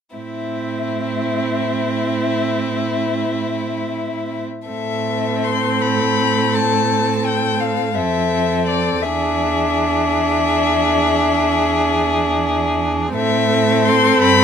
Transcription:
0.16 4.43 A2 soft
0.16 4.43 C4 soft
0.16 4.43 E4 soft
0.16 4.43 E5 soft
4.68 7.99 A2 soft
4.68 7.93 C4 soft
4.68 7.93 A4 soft
4.68 5.46 E5 soft
5.45 5.83 C6 soft
5.82 6.56 B5 soft
6.55 7.27 A5 soft
7.25 7.62 G5 soft
7.60 7.96 F5 soft
7.95 9.04 F2 soft
7.95 9.06 C4 soft
7.95 9.05 A4 soft
7.95 8.66 E5 soft
8.67 9.04 D5 soft
9.03 13.12 E2 soft
9.03 13.14 D4 soft
9.03 13.15 G#4 soft
9.03 12.81 E5 medium
13.15 14.18 A2 medium
13.15 14.44 C4 medium
13.15 14.44 A4 soft
13.15 13.87 E5 medium
13.86 14.21 C6 medium
14.23 14.44 G2 medium
14.23 14.44 B5 medium

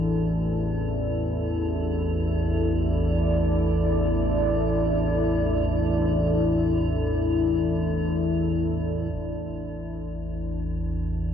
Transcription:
0.00 9.11 A1 medium
0.00 9.10 E2 medium
0.00 9.10 A3 medium
0.00 9.15 D4 medium
0.00 11.33 E4 medium
0.00 11.33 A4 medium
0.00 1.92 C5 medium
1.56 9.14 D5 medium
9.11 11.33 A1 medium
9.11 11.33 E2 medium
9.11 11.33 A3 medium
9.11 taiko medium
9.16 11.33 D4 medium

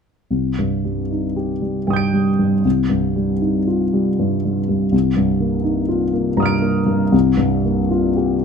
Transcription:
0.31 2.61 C2 soft
0.58 1.00 G2 soft
0.85 1.26 G3 soft
1.11 1.52 D#4 soft
1.36 1.77 G4 soft
1.62 2.03 G3 soft
1.87 2.29 G2 soft
1.87 2.61 G5 soft
1.87 2.62 D#6 soft
1.93 2.64 G6 soft
1.93 2.65 D7 soft
2.13 2.54 G3 soft
2.39 2.65 G2 soft
2.65 4.89 C2 soft
2.89 3.31 G2 soft
3.16 3.57 G3 soft
3.41 3.83 D#4 soft
3.67 4.09 F4 soft
3.93 4.34 G3 soft
4.19 4.59 G2 soft
4.45 4.84 G3 soft
4.69 4.93 G2 soft
4.92 7.09 C2 soft
5.16 5.55 G2 soft
5.40 5.79 A#3 soft
5.64 6.03 D#4 soft
5.89 6.28 F4 soft
6.13 6.53 A#3 soft
6.37 6.77 G2 soft
6.37 7.09 A#5 soft
6.37 7.10 D#6 soft
6.42 7.12 F6 soft
6.42 7.13 D7 soft
6.62 7.03 A#3 soft
6.86 7.13 G2 soft
7.12 8.44 C2 soft
7.37 7.80 G2 soft
7.65 8.07 A#3 soft
7.91 8.34 F4 soft
8.16 8.44 G4 soft

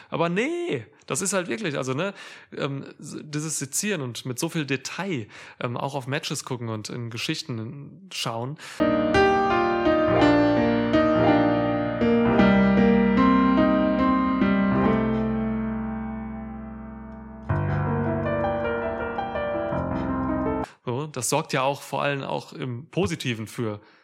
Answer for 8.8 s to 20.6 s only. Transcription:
8.80 10.06 A#1 medium
8.80 10.25 A#3 medium
8.80 10.21 D4 medium
8.80 9.15 D#4 medium
8.80 10.12 G#4 soft
8.80 10.14 C5 soft
8.80 10.15 D#5 soft
8.80 10.15 F5 medium
9.14 9.51 G4 loud
9.50 9.86 F4 medium
9.85 10.22 D#4 medium
10.07 11.13 A#1 medium
10.07 11.16 G4 medium
10.14 11.19 A#4 medium
10.14 11.22 F5 medium
10.19 10.58 D4 loud
10.19 11.25 G5 medium
10.57 10.95 A#3 medium
10.93 11.30 D#4 loud
11.15 12.30 A#1 medium
11.15 12.27 G4 soft
11.20 12.30 A#4 medium
11.20 12.34 F5 medium
11.27 12.03 D4 medium
11.27 12.36 G5 medium
12.01 12.40 A#3 medium
12.25 14.70 C2 medium
12.25 14.73 G4 medium
12.32 14.78 A#4 medium
12.32 14.79 D#5 medium
12.38 12.79 G3 loud
12.38 14.81 G5 soft
12.77 13.18 A#3 medium
13.17 13.59 C4 loud
13.57 14.00 D#4 medium
13.99 14.42 C4 medium
14.41 14.86 G3 medium
14.71 17.38 C2 medium
14.71 17.40 G4 soft
14.77 17.41 C5 soft
14.77 17.43 D#5 soft
14.84 17.09 A3 medium
14.84 17.44 G5 soft
17.49 19.69 G1 medium
17.68 17.99 D2 soft
17.87 18.18 A#3 soft
18.06 18.37 E4 medium
18.26 18.56 D5 medium
18.44 18.74 G5 soft
18.64 18.93 A#4 medium
18.82 19.11 E5 soft
19.00 19.29 A#4 medium
19.18 19.47 G5 medium
19.35 19.65 D5 medium
19.54 19.72 E4 soft
19.72 20.64 F1 medium
19.91 20.20 C2 soft
20.08 20.38 C4 soft
20.28 20.56 D#4 medium
20.46 20.64 A4 medium

